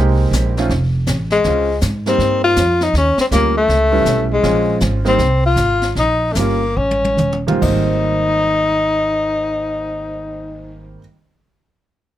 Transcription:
Already playing: C2 G#3 A#3 C4 D#4 G4
0.31 A#1, snare, hi-hat pedal
0.57 A3 C4 C#4 D#4 F4, snare
0.69 F1, brush sweep, snare
1.06 A1, snare, hi-hat pedal
1.30 G#3, snare
1.44 C#2 G#3 C4 C#4 F4, brush sweep, snare
1.81 G#2, snare, hi-hat pedal
2.06 G3 A#3 C4 D#4, snare
2.18 G2, brush sweep, snare
2.44 F4
2.56 F2, snare, hi-hat pedal
2.81 D#4, snare
2.94 D#2 C#4, brush sweep, snare
3.18 C4, muted upright bass stroke, snare
3.31 D2 G3 A#3 C#4 F4, snare, hi-hat pedal
3.57 A3
3.68 C#2, brush sweep, snare
3.91 G3 B3 C#4 E4
4.05 B1, snare, hi-hat pedal
4.33 G#3
4.43 A#1 G#3 C4 C#4 F4, brush sweep, snare
4.80 G#1, snare, hi-hat pedal
5.05 G3 A#3 C4 D#4, snare
5.19 C2, brush sweep, snare
5.46 F4
5.56 G#1, snare, hi-hat pedal
5.82 snare
5.95 A#1 D#4, brush sweep, snare
6.32 G1 A3, snare, hi-hat pedal
6.37 G3 A#3 C#4 F4
6.77 A1 C#4
6.91 high tom
7.04 high tom
7.17 E1, hi-hat pedal, mid tom
7.32 mid tom
7.47 G#2 G3 A#3 C4 F4, mid tom
7.61 G#1 G#2 D#3 G3 A#3 C4 D#4, kick, crash

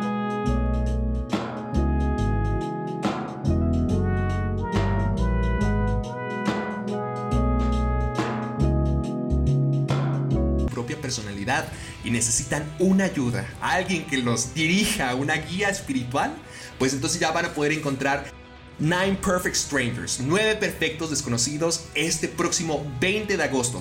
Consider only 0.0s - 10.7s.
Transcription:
Already playing: B2 G#3 F#4 G#4 B4 D#5 F#5
0.00 G#3 G#4, closed hi-hat
0.04 B4 D#5 G#5
0.30 closed hi-hat
0.44 B1 B2 A3 B3 D#5, closed hi-hat
0.49 C#5 D5
0.57 D#5
0.73 closed hi-hat
0.86 closed hi-hat
1.14 closed hi-hat
1.29 G#4, finger snap, snare, closed hi-hat
1.34 clap
1.56 closed hi-hat
1.72 C#2 C#3 E3 G#3 B3 E4 F#4, closed hi-hat
1.77 F#4 D#5
2.00 closed hi-hat
2.18 G#1, closed hi-hat
2.44 closed hi-hat
2.60 G#5, closed hi-hat
2.87 closed hi-hat
3.02 F#5, finger snap, snare, clap, closed hi-hat
3.28 closed hi-hat
3.44 E1 C#3 G#3 B3 E4, closed hi-hat
3.49 F#4 D#5
3.61 E5
3.73 closed hi-hat
3.86 F#1 D#3 F#3 A3 F#4 G#4 G#5, closed hi-hat
3.91 F#4 A4 D#5
4.16 closed hi-hat
4.29 closed hi-hat
4.57 A#4, closed hi-hat
4.72 G1 A#2 E3 G3 G4 A#4, finger snap, snare, closed hi-hat
4.77 C#5 E5, clap
4.99 closed hi-hat
5.17 A#1 B4, closed hi-hat
5.42 closed hi-hat
5.58 G#1 B2 G#3 F#4 G#4 B4, closed hi-hat
5.63 D#5 F#5
5.87 closed hi-hat
6.03 B4, closed hi-hat
6.30 closed hi-hat
6.45 finger snap, snare, clap, closed hi-hat
6.70 closed hi-hat
6.87 G#3 G#4 B4, closed hi-hat
6.92 D#5 F#5
7.15 closed hi-hat
7.30 B1 B2 A3 B3 D#5, closed hi-hat
7.35 C#5 D#5
7.59 snare, closed hi-hat
7.72 closed hi-hat
8.00 closed hi-hat
8.15 finger snap, snare, closed hi-hat
8.19 clap
8.42 closed hi-hat
8.58 C#2 C#3 E3 G#3 B3 F#4, closed hi-hat
8.62 E4 F#4 D#5
8.85 closed hi-hat
9.03 closed hi-hat
9.30 C#2, closed hi-hat
9.46 C#3, closed hi-hat
9.72 closed hi-hat
9.88 C#3, finger snap, snare, clap, closed hi-hat
10.13 closed hi-hat
10.30 C#2 C#3 G#3 B3 E4, closed hi-hat
10.35 F#4 C#5
10.58 closed hi-hat

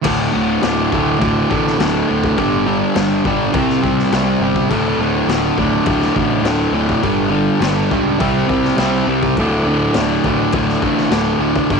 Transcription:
0.03 D1 D2 A2 D3, kick, crash
0.33 D1 D2 A2 D3
0.62 D1 D2 A2 D3, snare, crash
0.92 D1 D2 A2 D3, kick
1.19 D1 D2 A2 D3, kick, crash
1.50 A1 D2 A2 D3, kick
1.67 snare
1.80 D1 D2 A2 D3, snare, crash
2.09 D1 D2 A2 D3
2.24 kick
2.38 G1 G2 D3 G3, kick, crash
2.66 G2 D3 G3
2.95 G1 G2 D3 G3, snare, crash
3.25 G1 G2 D3 G3, kick
3.53 C2 C3 G3 C4, kick, crash
3.69 snare
3.82 C2 C3 G3 C4, kick
3.99 snare
4.11 C2 C3 G3 C4, snare, crash
4.40 G1 C3 G3 C4
4.56 kick
4.70 D1 D2 A2 D3, kick, crash
4.98 D1 D2 A2 D3
5.26 D1 D2 A2, snare, crash
5.31 D3
5.58 D1 D2 A2 D3, kick
5.86 D1 D2 A2 D3, kick, crash
6.02 snare
6.16 A1 D2 A2 D3, kick
6.42 D1 D2 A2, snare, crash
6.47 D3
6.71 D1 D2 A2 D3
6.89 kick
7.03 G1 G2 D3 G3, kick, crash
7.30 G2 D3 G3
7.60 G1 G2 D3 G3, snare, crash
7.91 C#2 G2 D3 G3, kick
8.19 C2 C3 G3 C4, kick, crash
8.48 C2 C3 G3 C4, kick
8.65 snare
8.78 C2 C3 G3 C4, snare, crash
9.07 C2 C3 G3 C4
9.23 kick
9.37 D1 D2 A2 D3, kick, crash
9.64 D1 D2 A2
9.68 D3
9.94 D1 D2 A2, snare, crash
9.98 D3
10.24 D1 D2 A2 D3, kick
10.52 D1 D2 A2 D3, kick, crash
10.69 snare
10.82 A1 D2 A2 D3, kick
10.98 snare
11.10 D1 D2 A2 D3, snare, crash
11.39 D1 D2 A2 D3
11.56 kick
11.70 G1 G2 D3 G3, kick, crash

